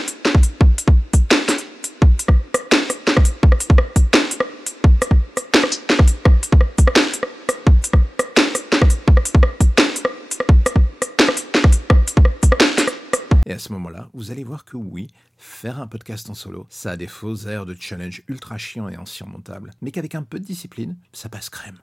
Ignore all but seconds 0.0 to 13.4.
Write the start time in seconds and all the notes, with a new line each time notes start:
0.08 closed hi-hat
0.25 snare
0.35 kick
0.43 closed hi-hat
0.61 kick
0.78 closed hi-hat
0.88 kick
1.13 kick, closed hi-hat
1.31 snare
1.49 snare, closed hi-hat
1.58 closed hi-hat
1.84 closed hi-hat
2.02 kick
2.19 closed hi-hat
2.28 kick, cross-stick
2.54 cross-stick, closed hi-hat
2.72 snare
2.90 cross-stick, closed hi-hat
3.07 snare
3.17 kick, cross-stick
3.25 closed hi-hat
3.43 kick
3.52 cross-stick
3.60 closed hi-hat
3.70 kick
3.78 cross-stick
3.96 kick, closed hi-hat
4.14 cross-stick, snare
4.31 closed hi-hat
4.40 cross-stick
4.67 closed hi-hat
4.84 kick
5.02 cross-stick, closed hi-hat
5.11 kick
5.37 cross-stick, closed hi-hat
5.54 snare
5.64 cross-stick
5.72 closed hi-hat
5.90 snare
5.99 kick, cross-stick
6.08 closed hi-hat
6.25 kick, cross-stick
6.43 closed hi-hat
6.52 kick
6.61 cross-stick
6.78 kick, closed hi-hat
6.87 cross-stick
6.96 snare
7.14 closed hi-hat
7.23 cross-stick
7.49 cross-stick, closed hi-hat
7.67 kick
7.84 closed hi-hat
7.93 kick, cross-stick
8.19 cross-stick, closed hi-hat
8.37 snare
8.55 cross-stick, closed hi-hat
8.72 snare
8.82 kick, cross-stick
8.90 closed hi-hat
9.08 kick
9.17 cross-stick
9.25 closed hi-hat
9.35 kick
9.43 cross-stick
9.60 kick, closed hi-hat
9.78 cross-stick, snare
9.96 closed hi-hat
10.05 cross-stick
10.31 closed hi-hat
10.40 cross-stick
10.49 kick
10.66 cross-stick, closed hi-hat
10.76 kick
11.02 cross-stick, closed hi-hat
11.19 snare
11.28 cross-stick
11.37 closed hi-hat
11.55 snare
11.64 kick, cross-stick
11.73 closed hi-hat
11.90 kick, cross-stick
12.08 closed hi-hat
12.17 kick
12.25 cross-stick
12.43 kick, closed hi-hat
12.52 cross-stick
12.60 snare
12.78 snare, closed hi-hat
12.88 cross-stick, closed hi-hat
13.13 cross-stick, closed hi-hat
13.31 kick, crash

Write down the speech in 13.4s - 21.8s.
Et à ce moment-là, vous allez voir que oui, faire un podcast en solo, ça a des faux airs de challenge ultra chiant et insurmontable, mais qu'avec un peu de discipline, ça passe crème.